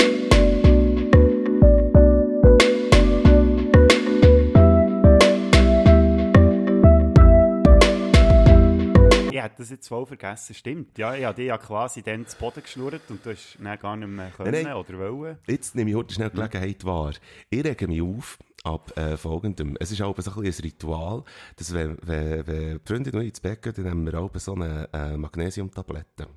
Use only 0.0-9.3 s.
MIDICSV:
0, 0, Header, 1, 5, 480
1, 0, Start_track
1, 0, Key_signature, 2, "minor"
1, 0, Tempo, 652174
1, 1432, Time_signature, 4, 2, 24, 8
1, 6846, End_track
2, 0, Start_track
2, 0, Title_t, "Soft synth lead"
2, 0, Program_c, 0, 80
2, 0, Note_on_c, 0, 71, 83
2, 77, Note_off_c, 0, 71, 0
2, 233, Note_on_c, 0, 74, 78
2, 437, Note_off_c, 0, 74, 0
2, 471, Note_on_c, 0, 74, 89
2, 574, Note_off_c, 0, 74, 0
2, 831, Note_on_c, 0, 71, 73
2, 934, Note_off_c, 0, 71, 0
2, 1192, Note_on_c, 0, 74, 79
2, 1294, Note_off_c, 0, 74, 0
2, 1432, Note_on_c, 0, 74, 93
2, 1637, Note_off_c, 0, 74, 0
2, 1791, Note_on_c, 0, 71, 84
2, 1996, Note_off_c, 0, 71, 0
2, 2151, Note_on_c, 0, 74, 73
2, 2356, Note_off_c, 0, 74, 0
2, 2389, Note_on_c, 0, 74, 91
2, 2492, Note_off_c, 0, 74, 0
2, 2750, Note_on_c, 0, 71, 79
2, 2853, Note_off_c, 0, 71, 0
2, 3109, Note_on_c, 0, 71, 91
2, 3213, Note_off_c, 0, 71, 0
2, 3348, Note_on_c, 0, 76, 100
2, 3555, Note_off_c, 0, 76, 0
2, 3708, Note_on_c, 0, 74, 85
2, 3914, Note_off_c, 0, 74, 0
2, 4069, Note_on_c, 0, 76, 84
2, 4275, Note_off_c, 0, 76, 0
2, 4309, Note_on_c, 0, 76, 89
2, 4413, Note_off_c, 0, 76, 0
2, 4671, Note_on_c, 0, 74, 74
2, 4774, Note_off_c, 0, 74, 0
2, 5030, Note_on_c, 0, 76, 80
2, 5133, Note_off_c, 0, 76, 0
2, 5272, Note_on_c, 0, 76, 100
2, 5477, Note_off_c, 0, 76, 0
2, 5630, Note_on_c, 0, 74, 87
2, 5836, Note_off_c, 0, 74, 0
2, 5989, Note_on_c, 0, 76, 79
2, 6195, Note_off_c, 0, 76, 0
2, 6230, Note_on_c, 0, 76, 91
2, 6333, Note_off_c, 0, 76, 0
2, 6590, Note_on_c, 0, 71, 80
2, 6693, Note_off_c, 0, 71, 0
2, 6846, End_track
3, 0, Start_track
3, 0, Title_t, "Marimba"
3, 0, Program_c, 1, 12
3, 230, Note_on_c, 1, 57, 74
3, 232, Note_on_c, 1, 59, 67
3, 234, Note_on_c, 1, 62, 66
3, 235, Note_on_c, 1, 66, 81
3, 365, Note_off_c, 1, 57, 0
3, 366, Note_off_c, 1, 59, 0
3, 367, Note_off_c, 1, 62, 0
3, 368, Note_off_c, 1, 66, 0
3, 471, Note_on_c, 1, 57, 86
3, 472, Note_on_c, 1, 59, 76
3, 474, Note_on_c, 1, 62, 76
3, 476, Note_on_c, 1, 66, 96
3, 802, Note_off_c, 1, 57, 0
3, 803, Note_off_c, 1, 59, 0
3, 804, Note_off_c, 1, 62, 0
3, 805, Note_off_c, 1, 66, 0
3, 830, Note_on_c, 1, 57, 71
3, 832, Note_on_c, 1, 59, 65
3, 834, Note_on_c, 1, 62, 65
3, 835, Note_on_c, 1, 66, 81
3, 965, Note_off_c, 1, 57, 0
3, 966, Note_off_c, 1, 59, 0
3, 967, Note_off_c, 1, 62, 0
3, 967, Note_off_c, 1, 66, 0
3, 1071, Note_on_c, 1, 57, 71
3, 1072, Note_on_c, 1, 59, 65
3, 1074, Note_on_c, 1, 62, 62
3, 1076, Note_on_c, 1, 66, 78
3, 1205, Note_off_c, 1, 57, 0
3, 1206, Note_off_c, 1, 59, 0
3, 1207, Note_off_c, 1, 62, 0
3, 1208, Note_off_c, 1, 66, 0
3, 1429, Note_on_c, 1, 57, 85
3, 1431, Note_on_c, 1, 59, 79
3, 1433, Note_on_c, 1, 62, 78
3, 1434, Note_on_c, 1, 66, 98
3, 1761, Note_off_c, 1, 57, 0
3, 1762, Note_off_c, 1, 59, 0
3, 1763, Note_off_c, 1, 62, 0
3, 1764, Note_off_c, 1, 66, 0
3, 1788, Note_on_c, 1, 57, 75
3, 1790, Note_on_c, 1, 59, 67
3, 1791, Note_on_c, 1, 62, 65
3, 1793, Note_on_c, 1, 66, 82
3, 1924, Note_off_c, 1, 57, 0
3, 1925, Note_off_c, 1, 59, 0
3, 1926, Note_off_c, 1, 62, 0
3, 1926, Note_off_c, 1, 66, 0
3, 2149, Note_on_c, 1, 57, 76
3, 2150, Note_on_c, 1, 59, 68
3, 2152, Note_on_c, 1, 62, 71
3, 2153, Note_on_c, 1, 66, 81
3, 2284, Note_off_c, 1, 57, 0
3, 2285, Note_off_c, 1, 59, 0
3, 2286, Note_off_c, 1, 62, 0
3, 2286, Note_off_c, 1, 66, 0
3, 2388, Note_on_c, 1, 57, 83
3, 2390, Note_on_c, 1, 59, 79
3, 2392, Note_on_c, 1, 62, 77
3, 2393, Note_on_c, 1, 66, 96
3, 2721, Note_off_c, 1, 57, 0
3, 2722, Note_off_c, 1, 59, 0
3, 2723, Note_off_c, 1, 62, 0
3, 2723, Note_off_c, 1, 66, 0
3, 2749, Note_on_c, 1, 57, 74
3, 2750, Note_on_c, 1, 59, 65
3, 2752, Note_on_c, 1, 62, 66
3, 2753, Note_on_c, 1, 66, 80
3, 2885, Note_off_c, 1, 57, 0
3, 2885, Note_off_c, 1, 59, 0
3, 2886, Note_off_c, 1, 62, 0
3, 2887, Note_off_c, 1, 66, 0
3, 2988, Note_on_c, 1, 57, 74
3, 2989, Note_on_c, 1, 59, 65
3, 2991, Note_on_c, 1, 62, 66
3, 2993, Note_on_c, 1, 66, 78
3, 3124, Note_off_c, 1, 57, 0
3, 3125, Note_off_c, 1, 59, 0
3, 3126, Note_off_c, 1, 62, 0
3, 3126, Note_off_c, 1, 66, 0
3, 3348, Note_on_c, 1, 55, 88
3, 3350, Note_on_c, 1, 59, 79
3, 3351, Note_on_c, 1, 64, 79
3, 3353, Note_on_c, 1, 67, 98
3, 3681, Note_off_c, 1, 55, 0
3, 3682, Note_off_c, 1, 59, 0
3, 3682, Note_off_c, 1, 64, 0
3, 3683, Note_off_c, 1, 67, 0
3, 3708, Note_on_c, 1, 55, 73
3, 3710, Note_on_c, 1, 59, 69
3, 3712, Note_on_c, 1, 64, 68
3, 3713, Note_on_c, 1, 67, 82
3, 3844, Note_off_c, 1, 55, 0
3, 3845, Note_off_c, 1, 59, 0
3, 3846, Note_off_c, 1, 64, 0
3, 3846, Note_off_c, 1, 67, 0
3, 4068, Note_on_c, 1, 55, 78
3, 4070, Note_on_c, 1, 59, 69
3, 4071, Note_on_c, 1, 64, 73
3, 4073, Note_on_c, 1, 67, 83
3, 4204, Note_off_c, 1, 55, 0
3, 4205, Note_off_c, 1, 59, 0
3, 4206, Note_off_c, 1, 64, 0
3, 4206, Note_off_c, 1, 67, 0
3, 4309, Note_on_c, 1, 55, 88
3, 4311, Note_on_c, 1, 59, 76
3, 4312, Note_on_c, 1, 64, 81
3, 4313, Note_on_c, 1, 67, 100
3, 4641, Note_off_c, 1, 55, 0
3, 4642, Note_off_c, 1, 59, 0
3, 4643, Note_off_c, 1, 64, 0
3, 4643, Note_off_c, 1, 67, 0
3, 4669, Note_on_c, 1, 55, 74
3, 4670, Note_on_c, 1, 59, 66
3, 4672, Note_on_c, 1, 64, 65
3, 4673, Note_on_c, 1, 67, 80
3, 4804, Note_off_c, 1, 55, 0
3, 4805, Note_off_c, 1, 59, 0
3, 4806, Note_off_c, 1, 64, 0
3, 4806, Note_off_c, 1, 67, 0
3, 4908, Note_on_c, 1, 55, 70
3, 4910, Note_on_c, 1, 59, 68
3, 4911, Note_on_c, 1, 64, 68
3, 4912, Note_on_c, 1, 67, 82
3, 5044, Note_off_c, 1, 55, 0
3, 5045, Note_off_c, 1, 59, 0
3, 5045, Note_off_c, 1, 64, 0
3, 5046, Note_off_c, 1, 67, 0
3, 5268, Note_on_c, 1, 55, 85
3, 5269, Note_on_c, 1, 59, 79
3, 5271, Note_on_c, 1, 64, 83
3, 5273, Note_on_c, 1, 67, 96
3, 5601, Note_off_c, 1, 55, 0
3, 5601, Note_off_c, 1, 59, 0
3, 5602, Note_off_c, 1, 64, 0
3, 5603, Note_off_c, 1, 67, 0
3, 5627, Note_on_c, 1, 55, 75
3, 5629, Note_on_c, 1, 59, 66
3, 5630, Note_on_c, 1, 64, 71
3, 5631, Note_on_c, 1, 67, 84
3, 5764, Note_off_c, 1, 55, 0
3, 5765, Note_off_c, 1, 59, 0
3, 5765, Note_off_c, 1, 64, 0
3, 5766, Note_off_c, 1, 67, 0
3, 5987, Note_on_c, 1, 55, 76
3, 5988, Note_on_c, 1, 59, 73
3, 5990, Note_on_c, 1, 64, 73
3, 5992, Note_on_c, 1, 67, 83
3, 6124, Note_off_c, 1, 55, 0
3, 6124, Note_off_c, 1, 59, 0
3, 6125, Note_off_c, 1, 64, 0
3, 6126, Note_off_c, 1, 67, 0
3, 6228, Note_on_c, 1, 55, 86
3, 6229, Note_on_c, 1, 59, 80
3, 6230, Note_on_c, 1, 64, 83
3, 6232, Note_on_c, 1, 67, 96
3, 6561, Note_off_c, 1, 55, 0
3, 6561, Note_off_c, 1, 59, 0
3, 6562, Note_off_c, 1, 64, 0
3, 6563, Note_off_c, 1, 67, 0
3, 6587, Note_on_c, 1, 55, 72
3, 6588, Note_on_c, 1, 59, 69
3, 6591, Note_on_c, 1, 64, 69
3, 6592, Note_on_c, 1, 67, 78
3, 6724, Note_off_c, 1, 55, 0
3, 6724, Note_off_c, 1, 59, 0
3, 6725, Note_off_c, 1, 64, 0
3, 6726, Note_off_c, 1, 67, 0
3, 6846, End_track
4, 0, Start_track
4, 0, Title_t, "808-style bass"
4, 0, Program_c, 2, 38
4, 232, Note_on_c, 2, 30, 88
4, 418, Note_off_c, 2, 30, 0
4, 472, Note_on_c, 2, 35, 91
4, 752, Note_off_c, 2, 35, 0
4, 832, Note_on_c, 2, 38, 92
4, 925, Note_off_c, 2, 38, 0
4, 1192, Note_on_c, 2, 33, 86
4, 1378, Note_off_c, 2, 33, 0
4, 1432, Note_on_c, 2, 35, 98
4, 1618, Note_off_c, 2, 35, 0
4, 1792, Note_on_c, 2, 33, 90
4, 1885, Note_off_c, 2, 33, 0
4, 2151, Note_on_c, 2, 30, 90
4, 2338, Note_off_c, 2, 30, 0
4, 2392, Note_on_c, 2, 35, 95
4, 2672, Note_off_c, 2, 35, 0
4, 2751, Note_on_c, 2, 38, 85
4, 2845, Note_off_c, 2, 38, 0
4, 3111, Note_on_c, 2, 38, 101
4, 3298, Note_off_c, 2, 38, 0
4, 3350, Note_on_c, 2, 40, 112
4, 3537, Note_off_c, 2, 40, 0
4, 3709, Note_on_c, 2, 37, 86
4, 3803, Note_off_c, 2, 37, 0
4, 4070, Note_on_c, 2, 35, 96
4, 4257, Note_off_c, 2, 35, 0
4, 4310, Note_on_c, 2, 38, 94
4, 4591, Note_off_c, 2, 38, 0
4, 4671, Note_on_c, 2, 40, 86
4, 4764, Note_off_c, 2, 40, 0
4, 5030, Note_on_c, 2, 38, 88
4, 5217, Note_off_c, 2, 38, 0
4, 5269, Note_on_c, 2, 40, 106
4, 5457, Note_off_c, 2, 40, 0
4, 5630, Note_on_c, 2, 37, 87
4, 5724, Note_off_c, 2, 37, 0
4, 5989, Note_on_c, 2, 35, 85
4, 6177, Note_off_c, 2, 35, 0
4, 6229, Note_on_c, 2, 40, 105
4, 6510, Note_off_c, 2, 40, 0
4, 6589, Note_on_c, 2, 42, 83
4, 6683, Note_off_c, 2, 42, 0
4, 6846, End_track
5, 0, Start_track
5, 0, Title_t, "Drums"
5, 231, Note_on_c, 9, 38, 108
5, 305, Note_off_c, 9, 38, 0
5, 831, Note_on_c, 9, 37, 96
5, 905, Note_off_c, 9, 37, 0
5, 1912, Note_on_c, 9, 38, 110
5, 1986, Note_off_c, 9, 38, 0
5, 2151, Note_on_c, 9, 38, 108
5, 2225, Note_off_c, 9, 38, 0
5, 2750, Note_on_c, 9, 37, 96
5, 2824, Note_off_c, 9, 37, 0
5, 2869, Note_on_c, 9, 38, 106
5, 2942, Note_off_c, 9, 38, 0
5, 3832, Note_on_c, 9, 38, 111
5, 3906, Note_off_c, 9, 38, 0
5, 4070, Note_on_c, 9, 38, 106
5, 4144, Note_off_c, 9, 38, 0
5, 4670, Note_on_c, 9, 37, 98
5, 4744, Note_off_c, 9, 37, 0
5, 5269, Note_on_c, 9, 36, 115
5, 5343, Note_off_c, 9, 36, 0
5, 5630, Note_on_c, 9, 36, 97
5, 5703, Note_off_c, 9, 36, 0
5, 5751, Note_on_c, 9, 38, 111
5, 5825, Note_off_c, 9, 38, 0
5, 5989, Note_on_c, 9, 36, 93
5, 5990, Note_on_c, 9, 38, 104
5, 6062, Note_off_c, 9, 36, 0
5, 6064, Note_off_c, 9, 38, 0
5, 6109, Note_on_c, 9, 36, 92
5, 6183, Note_off_c, 9, 36, 0
5, 6229, Note_on_c, 9, 36, 93
5, 6302, Note_off_c, 9, 36, 0
5, 6589, Note_on_c, 9, 36, 91
5, 6589, Note_on_c, 9, 37, 94
5, 6662, Note_off_c, 9, 36, 0
5, 6663, Note_off_c, 9, 37, 0
5, 6708, Note_on_c, 9, 38, 105
5, 6782, Note_off_c, 9, 38, 0
5, 6846, End_track
0, 0, End_of_file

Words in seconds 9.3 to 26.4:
Ich hätte das jetzt voll vergessen. Stimmt. Ja, ich habe dich ja quasi dann zu Boden geschnurrt und du hast dann gar nicht mehr können Nein, nein. oder wollen. Jetzt nehme ich heute schnell die Gelegenheit wahr. Ich rege mich auf ab äh, folgendem. Es ist auch so ein, ein Ritual, dass wenn, wenn, wenn die Freundin und ich ins Bett gehen, dann nehmen wir auch so eine äh, Magnesiumtablette.